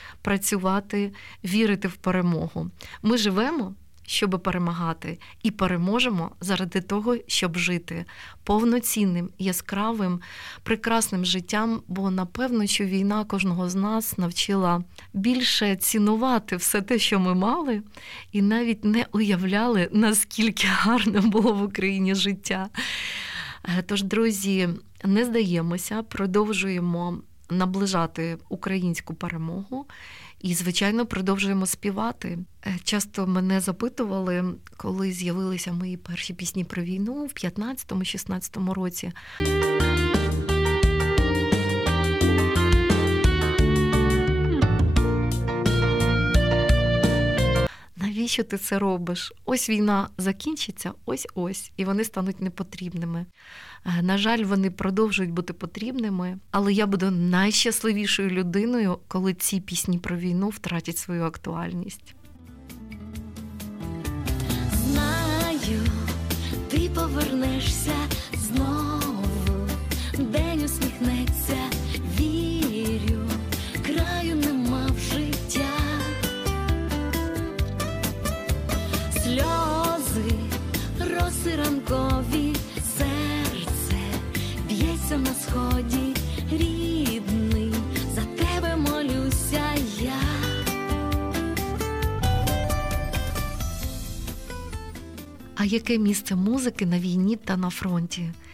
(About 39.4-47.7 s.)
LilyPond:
<<
  \new Staff \with { instrumentName = "Lead electric guitar" } { \time 4/4 \key bes \major \tempo 4 = 87 g'8 f'8 g'8 g'4 bes'8 bes'8 g'8~ | g'8 f'8 g'8 fis'2 r8 | r4 bes'4 d''8 d''4 c''8 | }
  \new Staff \with { instrumentName = "Clean electric guitar" } { \time 4/4 \key bes \major r16 <d' g' bes'>16 <d' g' bes'>16 r16 <d' g' bes'>16 r8 <d' g' bes'>16 r16 <d' g' bes'>16 <d' g' bes'>16 r8. <d' g' bes'>16 r16 | r16 <c' ees' a'>16 <c' ees' a'>16 r16 <c' ees' a'>16 r8 <c' ees' a'>16 r8 <d' fis' a'>16 <d' fis' a'>16 r8 <d' fis' a'>16 r16 | <d' f' bes'>8 r16 <d' f' bes'>16 r16 <d' f' bes'>16 <d' f' bes'>16 r8 <d' f' bes'>16 r8 <d' f' bes'>16 r8 <d' f' bes'>16 | }
  \new Staff \with { instrumentName = "FM electric piano" } { \time 4/4 \key bes \major <d' ees' g' bes'>4 r4. <d' ees' g' c''>4 r8 | <c' ees' f' g' a'>4. r8 <a d' fis' a'>8 <a d' fis' a'>4 r8 | <bes d' f' a' bes'>4. r4. <bes d' f' bes'>8. r16 | }
  \new Staff \with { instrumentName = "FM electric piano" } { \clef bass \time 4/4 \key bes \major ees4 r2. | r2 d4. r8 | bes,4. r2 r8 | }
  \new Staff \with { instrumentName = "Analog synth pad" } { \clef bass \time 4/4 \key bes \major r1 | r1 | <d f bes f'>1 | }
  \new Staff \with { instrumentName = "Picked electric bass" } { \clef bass \time 4/4 \key bes \major ees,8 ees,8 ees,8 ees,8 ees,8 f,8 g,8 e,8 | f,8 f,8 f,8 ees,8 d,8 c,8 d,8 a,,8 | bes,,4 bes,,8 a,,8 bes,,8 bes,,8 bes,,8 b,,8 | }
  \new DrumStaff \with { instrumentName = "Drums" } \drummode { \time 4/4 hh16 hh16 hh16 hh16 sn16 hh16 hh16 hh16 <hh bd>16 hh16 <hh bd>16 hh16 sn16 hh16 hh16 hh16 | hh16 hh16 hh16 <hh bd>16 sn16 hh16 <hh bd>16 hh16 <hh bd>16 hh16 hh16 hh16 tommh8 toml16 tomfh16 | <hh bd>8 hh8 <hh sn>8 hh8 <hh bd>8 <hh bd>8 <hh sn>8 hh16 hh16 | }
>>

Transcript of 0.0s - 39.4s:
працювати, вірити в перемогу. Ми живемо щоб перемагати, і переможемо заради того, щоб жити повноцінним, яскравим, прекрасним життям. Бо напевно, що війна кожного з нас навчила більше цінувати все те, що ми мали, і навіть не уявляли, наскільки гарне було в Україні життя. Е, тож, друзі, не здаємося, продовжуємо наближати українську перемогу. І, звичайно, продовжуємо співати. Е, часто мене запитували, коли з'явилися мої перші пісні про війну в 15-16 році.